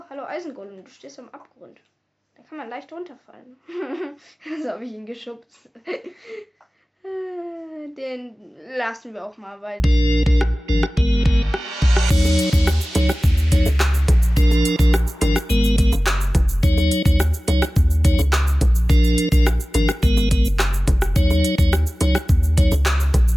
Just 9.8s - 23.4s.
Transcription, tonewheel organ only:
\new Staff \with { instrumentName = "Tonewheel organ" } { \time 4/4 \key ees \minor \tempo 4 = 106 <f d' bes'>8. <f d' bes'>16 r8 <f d' bes'>16 r16 <aes ces' bes'>8 <aes ces' bes'>16 r4 r16 | <ges ees' des''>8. <ges ees' des''>16 r8 <ges ees' des''>16 r8. <ges ees' des''>16 r4 r16 | <f d' bes'>8. <f d' bes'>16 r8 <f d' bes'>16 r16 <aes ces' bes'>8 <aes ces' bes'>16 r4 r16 | <ges ees' des''>8. <ges ees' des''>16 r8 <ges ees' des''>16 r8. <ges ees' des''>16 r4 r16 |
<f d' bes'>8. <f d' bes'>16 r8 <f d' bes'>16 r16 <aes ces' bes'>8 <aes ces' bes'>16 r4 r16 | <ges ees' des''>8. <ges ees' des''>16 r8 <ges ees' des''>16 r8. <ges ees' des''>16 r4 r16 | }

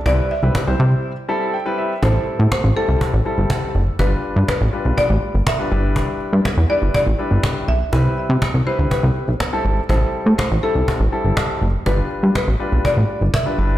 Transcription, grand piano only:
\new Staff \with { instrumentName = "Grand piano" } { \time 4/4 \key a \minor \tempo 4 = 122 << { r2 r8 b''8 g''8 e''8 | r1 | r1 | r1 |
r1 | r1 | r1 | } \\ { <g c' e' b'>8 r16 <g c' e' b'>16 r16 <g c' e' c''>4 r16 <g c' e' a'>8 r16 <g c' e' b'>8 r16 | <g c' e' a'>4 r8 <g c' e' a'>8. r16 <g c' e' a'>4 r8 | <g d' f' b'>4 r8 <g d' f' b'>4~ <g d' f' b'>16 r8 <g d' f' b'>16 <g d' e' b'>8~ | <g d' e' b'>4 r8 <g d' e' b'>8. r16 <g d' e' b'>4 r8 |
<g c' e' b'>4 r8 <g c' e' b'>4~ <g c' e' b'>16 r8 <g c' e' a'>8 r16 | <g c' e' a'>4 r8 <g c' e' a'>8. r16 <g c' e' a'>4 r8 | <g d' f' b'>4 r8 <g d' f' b'>4~ <g d' f' b'>16 r8 <g d' f' b'>16 <g d' e' b'>8 | } >> }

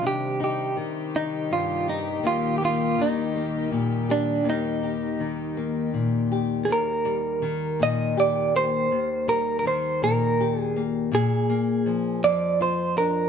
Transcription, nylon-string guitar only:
\new Staff \with { instrumentName = "Nylon-string guitar" } { \clef bass \time 6/8 \key ees \major \tempo 4. = 54 << { <d' ees'>8 ees'2 ees'8 | bes8 bes4 bes4 g'8 | bes8 g'4 bes4 g'8 | r8 g4. g'8 bes8~ |
bes8 g4. g'8 bes8~ | bes8 bes4. f'8 d'8 | } \\ { c4 ees4 g,4 | ees,4 ees4 bes,4 | ees,4 ees4 bes,4 | ees,4 ees8 bes,4. |
ees,4 ees8 bes,4. | bes,4 f8 f,4. | } >> }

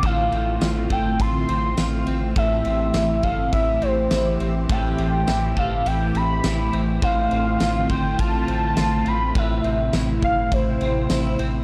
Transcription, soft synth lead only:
\new Staff \with { instrumentName = "Soft synth lead" } { \time 4/4 \key a \minor \tempo 4 = 103 f''4 r8 g''8 c'''4. r8 | e''4. f''8 e''8 c''4 r8 | g''4. f''8 g''8 b''4 r8 | f''4. g''8 a''4. b''8 |
e''4 r8 f''8 c''4. r8 | }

